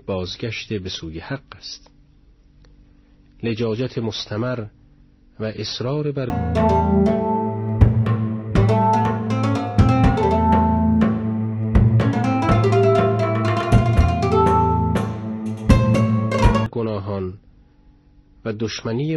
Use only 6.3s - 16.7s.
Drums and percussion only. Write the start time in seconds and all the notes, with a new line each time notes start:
6.57 darbuka tek, frame drum
6.83 darbuka ka
7.08 frame drum
7.69 darbuka ka
7.81 frame drum, darbuka dum
8.06 darbuka tek, frame drum
8.55 darbuka tek, frame drum
8.81 darbuka ka
9.05 darbuka tek, frame drum
9.67 darbuka ka
9.79 darbuka dum, frame drum
10.04 darbuka tek, frame drum
10.52 darbuka tek, frame drum
10.77 darbuka ka
11.01 darbuka tek, frame drum
11.63 darbuka ka
11.75 frame drum, darbuka dum
11.88 darbuka ka
12.00 darbuka tek, frame drum
12.49 darbuka tek, frame drum
12.98 darbuka tek, frame drum
13.23 darbuka tek
13.35 darbuka ka
13.48 darbuka tek
13.60 darbuka ka
13.72 riq, darbuka dum, frame drum
13.97 riq, darbuka tek, frame drum
14.46 riq, darbuka tek, frame drum
14.72 darbuka ka
14.95 riq, darbuka tek, frame drum
15.46 riq
15.57 riq, darbuka ka
15.69 riq, frame drum, darbuka dum
15.94 riq, frame drum
16.44 riq, darbuka tek, frame drum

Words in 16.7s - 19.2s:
گناهان و دشمنی